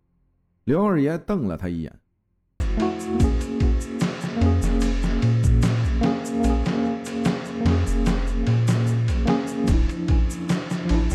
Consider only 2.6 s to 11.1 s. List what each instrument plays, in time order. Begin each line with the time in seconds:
Already playing: tine electric piano A3 E4 F#4
2.60 sub bass F#1, shaker
2.77 tine electric piano A3 E4, ride
2.82 tine electric piano F#4
3.00 shaker
3.14 tine electric piano A#3
3.19 sub bass A#1, tine electric piano C#4, kick, ride, shaker
3.24 tine electric piano G#4
3.41 ride, shaker
3.60 kick, ride
3.81 shaker
4.00 snare, ride, shaker
4.21 snare, shaker
4.36 tine electric piano A#3
4.41 sub bass F2, tine electric piano C#4, ride
4.46 tine electric piano G#4
4.62 sub bass F1, snare, shaker
4.81 ride, shaker
5.02 snare, shaker
5.22 sub bass A#2, ride
5.44 kick, shaker
5.62 snare, ride, shaker
5.84 sub bass A#1, shaker
6.01 tine electric piano A#3 C#4, snare, ride
6.06 tine electric piano G#4
6.25 shaker
6.40 tine electric piano A#3, shaker
6.44 sub bass A#1, tine electric piano C#4, ride
6.50 tine electric piano G#4
6.65 snare, ride, shaker
7.05 ride, shaker
7.25 snare, ride, shaker
7.45 shaker
7.61 tine electric piano A#3
7.65 sub bass F2, tine electric piano C#4, snare, ride
7.70 tine electric piano G#4
7.87 sub bass F1, shaker
8.06 snare, ride, shaker
8.27 shaker
8.47 sub bass A#2, ride
8.68 snare, ride, shaker
8.87 shaker
9.08 sub bass A#1, ride, shaker
9.25 tine electric piano A#3 C#4, snare, ride
9.30 tine electric piano G#4
9.47 shaker
9.64 tine electric piano F3, ride, shaker
9.68 sub bass D1, tine electric piano D4, kick
9.73 tine electric piano E4
9.89 ride, shaker
10.08 kick, ride
10.30 shaker
10.49 snare, ride, shaker
10.70 snare, shaker
10.85 tine electric piano F3
10.89 sub bass A1, tine electric piano D4, ride
10.95 tine electric piano E4
11.10 shaker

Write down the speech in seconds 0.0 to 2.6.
刘二爷瞪了他一眼